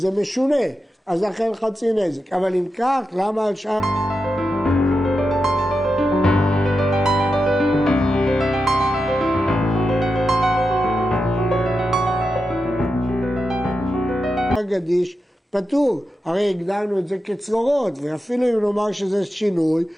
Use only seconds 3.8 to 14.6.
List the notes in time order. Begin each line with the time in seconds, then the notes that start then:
Already playing: G1 G2 G3 A4 C5 E5 A5
3.83 C6
3.96 A5
4.10 E5
4.24 C5
4.38 E4
4.51 G3
4.65 F#1 F#2
4.79 F#3
4.91 A4
5.05 C5
5.18 D5
5.31 A5
5.44 C6
5.59 A5
5.71 D5
5.85 C5
5.98 D4
6.12 F#3
6.23 G1 G2
6.38 D3
6.52 G4
6.65 B4
6.78 D5
6.92 G5
7.06 B5
7.20 G5
7.33 D5
7.46 B4
7.60 D4
7.73 D3
7.86 C2
8.01 G2
8.14 G4
8.27 C5
8.40 E5
8.53 G5
8.67 C6
8.80 G5
8.94 E5
9.08 C5
9.21 E4
9.34 G2
9.48 A1
9.62 A2
9.75 F#4
9.89 C5
10.02 F#5
10.16 C5
10.29 C6
10.43 F#5
10.56 C5
10.71 F#4
10.84 A2
10.98 F#4
11.11 A#1
11.24 A#2
11.38 F#4
11.51 C#5
11.66 E5
11.79 F#5
11.93 C#6
12.07 F#5
12.21 E5
12.36 C#5
12.50 E4
12.65 A#2
12.79 B1
12.94 B2
13.09 G4
13.22 B4
13.36 E5
13.50 G5
13.65 B1
13.80 F#2
13.94 F#4
14.09 B4
14.23 D#5
14.37 F#5
14.50 E1 E2 G5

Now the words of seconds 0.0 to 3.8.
זה משונה, אז לכן חצי נזק. אבל אם כך, למה על שאר